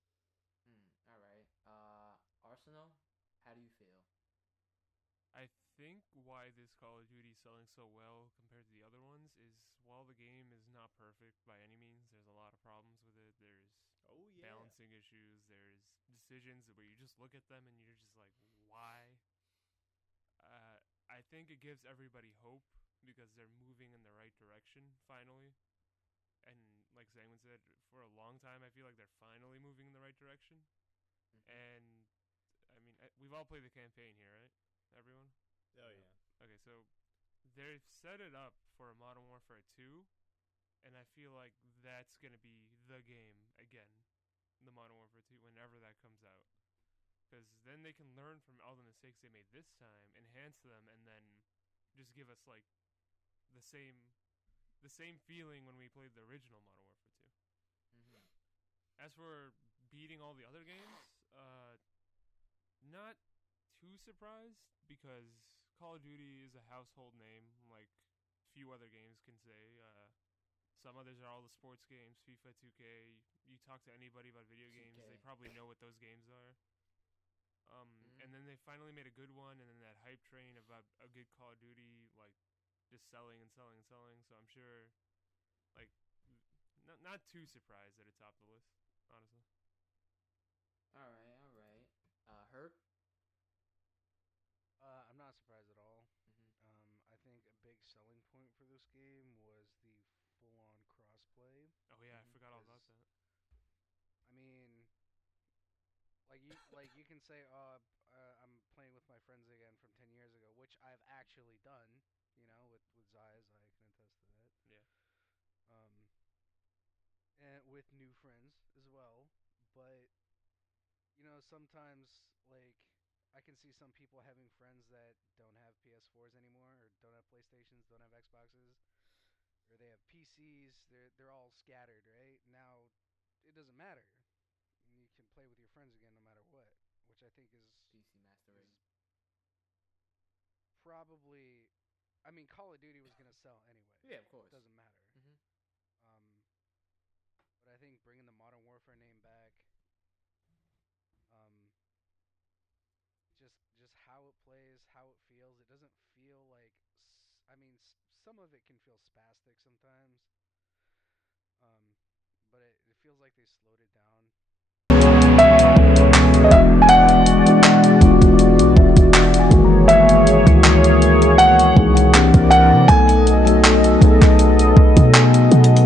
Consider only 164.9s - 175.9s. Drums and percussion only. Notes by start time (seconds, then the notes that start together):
165.02 closed hi-hat
165.22 closed hi-hat
165.39 closed hi-hat
165.59 closed hi-hat
165.77 kick
165.96 closed hi-hat
166.14 clap, closed hi-hat
166.34 closed hi-hat
166.51 kick, closed hi-hat
166.89 closed hi-hat
167.09 closed hi-hat
167.26 closed hi-hat
167.47 closed hi-hat
167.64 clap, closed hi-hat
167.84 closed hi-hat
168.01 kick, closed hi-hat
168.22 kick, closed hi-hat
168.39 closed hi-hat
168.59 closed hi-hat
168.77 kick
168.97 kick, closed hi-hat
169.14 clap, closed hi-hat
169.34 closed hi-hat
169.51 kick, closed hi-hat
169.89 closed hi-hat
170.09 closed hi-hat
170.27 closed hi-hat
170.47 kick, closed hi-hat
170.64 clap, closed hi-hat
170.84 closed hi-hat
171.02 closed hi-hat
171.22 closed hi-hat
171.39 closed hi-hat
171.59 closed hi-hat
171.77 kick
171.97 closed hi-hat
172.14 clap, closed hi-hat
172.34 kick, closed hi-hat
172.52 closed hi-hat
172.89 kick, closed hi-hat
173.09 closed hi-hat
173.27 closed hi-hat
173.47 closed hi-hat
173.64 clap, closed hi-hat
173.84 closed hi-hat
174.02 kick, closed hi-hat
174.22 kick, clap, closed hi-hat
174.39 closed hi-hat
174.59 closed hi-hat
174.77 kick
174.97 kick, closed hi-hat
175.14 clap, closed hi-hat
175.34 closed hi-hat
175.52 closed hi-hat
175.64 closed hi-hat
175.77 closed hi-hat